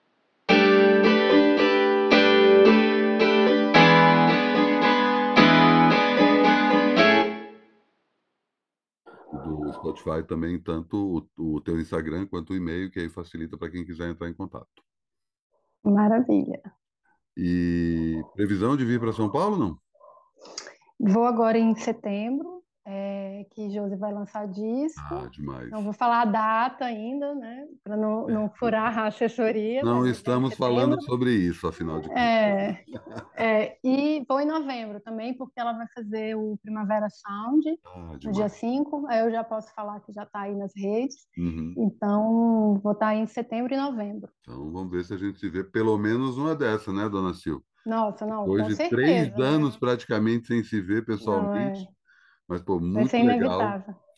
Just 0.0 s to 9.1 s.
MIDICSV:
0, 0, Header, 1, 2, 480
1, 0, Start_track
1, 0, Tempo, 539568
1, 441, Time_signature, 3, 2, 24, 8
1, 8055, End_track
2, 0, Start_track
2, 0, Title_t, "Twelve-string acoustic guitar"
2, 0, Program_c, 0, 25
2, 433, Note_on_c, 0, 55, 91
2, 437, Note_on_c, 0, 57, 87
2, 443, Note_on_c, 0, 62, 87
2, 445, Note_on_c, 0, 67, 99
2, 452, Note_on_c, 0, 71, 88
2, 908, Note_off_c, 0, 57, 0
2, 916, Note_off_c, 0, 55, 0
2, 919, Note_on_c, 0, 57, 61
2, 922, Note_off_c, 0, 67, 0
2, 923, Note_off_c, 0, 62, 0
2, 927, Note_on_c, 0, 62, 60
2, 934, Note_on_c, 0, 67, 68
2, 941, Note_off_c, 0, 71, 0
2, 945, Note_on_c, 0, 71, 70
2, 1141, Note_off_c, 0, 71, 0
2, 1152, Note_on_c, 0, 71, 60
2, 1154, Note_off_c, 0, 67, 0
2, 1159, Note_off_c, 0, 57, 0
2, 1163, Note_off_c, 0, 62, 0
2, 1165, Note_on_c, 0, 67, 54
2, 1177, Note_on_c, 0, 62, 51
2, 1391, Note_off_c, 0, 62, 0
2, 1396, Note_off_c, 0, 71, 0
2, 1396, Note_on_c, 0, 57, 61
2, 1400, Note_off_c, 0, 67, 0
2, 1402, Note_on_c, 0, 62, 58
2, 1411, Note_on_c, 0, 67, 75
2, 1419, Note_on_c, 0, 71, 75
2, 1868, Note_off_c, 0, 57, 0
2, 1873, Note_on_c, 0, 55, 77
2, 1877, Note_off_c, 0, 62, 0
2, 1878, Note_off_c, 0, 67, 0
2, 1878, Note_on_c, 0, 57, 84
2, 1880, Note_on_c, 0, 62, 100
2, 1889, Note_off_c, 0, 71, 0
2, 1889, Note_on_c, 0, 67, 104
2, 1893, Note_on_c, 0, 71, 88
2, 2346, Note_off_c, 0, 57, 0
2, 2356, Note_off_c, 0, 55, 0
2, 2357, Note_on_c, 0, 57, 65
2, 2362, Note_off_c, 0, 62, 0
2, 2364, Note_off_c, 0, 67, 0
2, 2366, Note_on_c, 0, 62, 59
2, 2375, Note_on_c, 0, 67, 62
2, 2378, Note_off_c, 0, 71, 0
2, 2382, Note_on_c, 0, 71, 71
2, 2831, Note_off_c, 0, 57, 0
2, 2842, Note_on_c, 0, 57, 73
2, 2845, Note_off_c, 0, 67, 0
2, 2848, Note_off_c, 0, 62, 0
2, 2851, Note_on_c, 0, 62, 65
2, 2855, Note_on_c, 0, 67, 77
2, 2859, Note_off_c, 0, 71, 0
2, 2862, Note_on_c, 0, 71, 74
2, 3071, Note_off_c, 0, 71, 0
2, 3080, Note_off_c, 0, 67, 0
2, 3081, Note_off_c, 0, 57, 0
2, 3081, Note_on_c, 0, 71, 53
2, 3086, Note_off_c, 0, 62, 0
2, 3091, Note_on_c, 0, 67, 49
2, 3104, Note_on_c, 0, 62, 34
2, 3321, Note_off_c, 0, 71, 0
2, 3326, Note_off_c, 0, 67, 0
2, 3327, Note_on_c, 0, 40, 84
2, 3327, Note_on_c, 0, 52, 104
2, 3328, Note_off_c, 0, 62, 0
2, 3333, Note_on_c, 0, 56, 100
2, 3337, Note_on_c, 0, 59, 114
2, 3338, Note_on_c, 0, 62, 96
2, 3343, Note_on_c, 0, 71, 111
2, 3795, Note_off_c, 0, 56, 0
2, 3799, Note_on_c, 0, 56, 58
2, 3801, Note_off_c, 0, 62, 0
2, 3805, Note_off_c, 0, 40, 0
2, 3807, Note_off_c, 0, 59, 0
2, 3812, Note_on_c, 0, 62, 59
2, 3813, Note_off_c, 0, 71, 0
2, 3818, Note_on_c, 0, 59, 71
2, 3824, Note_on_c, 0, 71, 77
2, 3839, Note_off_c, 0, 52, 0
2, 4035, Note_off_c, 0, 71, 0
2, 4040, Note_off_c, 0, 56, 0
2, 4041, Note_off_c, 0, 59, 0
2, 4046, Note_on_c, 0, 71, 56
2, 4047, Note_off_c, 0, 62, 0
2, 4052, Note_on_c, 0, 59, 61
2, 4060, Note_on_c, 0, 62, 52
2, 4066, Note_on_c, 0, 56, 49
2, 4272, Note_off_c, 0, 56, 0
2, 4283, Note_off_c, 0, 62, 0
2, 4283, Note_on_c, 0, 56, 73
2, 4284, Note_off_c, 0, 71, 0
2, 4287, Note_off_c, 0, 59, 0
2, 4294, Note_on_c, 0, 62, 65
2, 4299, Note_on_c, 0, 59, 66
2, 4310, Note_on_c, 0, 71, 75
2, 4767, Note_off_c, 0, 62, 0
2, 4767, Note_on_c, 0, 40, 92
2, 4769, Note_off_c, 0, 59, 0
2, 4773, Note_off_c, 0, 56, 0
2, 4773, Note_on_c, 0, 52, 92
2, 4777, Note_off_c, 0, 71, 0
2, 4777, Note_on_c, 0, 56, 92
2, 4778, Note_on_c, 0, 62, 99
2, 4780, Note_on_c, 0, 59, 108
2, 4787, Note_on_c, 0, 71, 102
2, 5238, Note_off_c, 0, 56, 0
2, 5246, Note_off_c, 0, 40, 0
2, 5248, Note_on_c, 0, 56, 67
2, 5249, Note_off_c, 0, 52, 0
2, 5249, Note_off_c, 0, 62, 0
2, 5252, Note_off_c, 0, 59, 0
2, 5256, Note_off_c, 0, 71, 0
2, 5260, Note_on_c, 0, 62, 70
2, 5262, Note_on_c, 0, 59, 70
2, 5274, Note_on_c, 0, 71, 73
2, 5477, Note_off_c, 0, 71, 0
2, 5486, Note_off_c, 0, 56, 0
2, 5488, Note_off_c, 0, 59, 0
2, 5488, Note_on_c, 0, 71, 67
2, 5492, Note_off_c, 0, 62, 0
2, 5499, Note_on_c, 0, 59, 54
2, 5504, Note_on_c, 0, 62, 58
2, 5514, Note_on_c, 0, 56, 51
2, 5716, Note_off_c, 0, 56, 0
2, 5724, Note_off_c, 0, 62, 0
2, 5726, Note_on_c, 0, 56, 73
2, 5727, Note_off_c, 0, 71, 0
2, 5732, Note_off_c, 0, 59, 0
2, 5735, Note_on_c, 0, 62, 68
2, 5745, Note_on_c, 0, 59, 69
2, 5751, Note_on_c, 0, 71, 85
2, 5950, Note_off_c, 0, 71, 0
2, 5960, Note_on_c, 0, 71, 57
2, 5962, Note_off_c, 0, 59, 0
2, 5966, Note_off_c, 0, 56, 0
2, 5970, Note_off_c, 0, 62, 0
2, 5973, Note_on_c, 0, 59, 46
2, 5982, Note_on_c, 0, 62, 39
2, 5983, Note_on_c, 0, 56, 45
2, 6195, Note_on_c, 0, 45, 88
2, 6201, Note_off_c, 0, 56, 0
2, 6203, Note_off_c, 0, 71, 0
2, 6204, Note_on_c, 0, 57, 90
2, 6206, Note_off_c, 0, 62, 0
2, 6209, Note_off_c, 0, 59, 0
2, 6210, Note_on_c, 0, 61, 94
2, 6217, Note_on_c, 0, 64, 92
2, 6220, Note_on_c, 0, 68, 95
2, 6392, Note_off_c, 0, 45, 0
2, 6397, Note_off_c, 0, 57, 0
2, 6399, Note_off_c, 0, 61, 0
2, 6403, Note_off_c, 0, 64, 0
2, 6405, Note_off_c, 0, 68, 0
2, 8055, End_track
0, 0, End_of_file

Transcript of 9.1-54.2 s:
do Spotify também, tanto o, o teu Instagram quanto o e-mail, que aí facilita para quem quiser entrar em contato. Maravilha. E previsão de vir para São Paulo, não? Vou agora em setembro, é, que Josi vai lançar Ah, disco. demais. Não vou falar a data ainda, né? Para não, É. não furar a assessoria, Não mas é estamos falando sobre isso, afinal de contas. É, é, e vou em novembro também, porque ela vai fazer o Primavera Sound Ah, no dia demais. 5. Aí eu já posso falar que já está aí nas redes. Uhum. Então, vou estar aí em setembro e novembro. Então vamos ver se a gente se vê pelo menos uma dessa, né, dona Sil? Nossa, não, com de três certeza, anos né? praticamente sem se ver Não, pessoalmente, é, mas pô, muito legal, inevitável.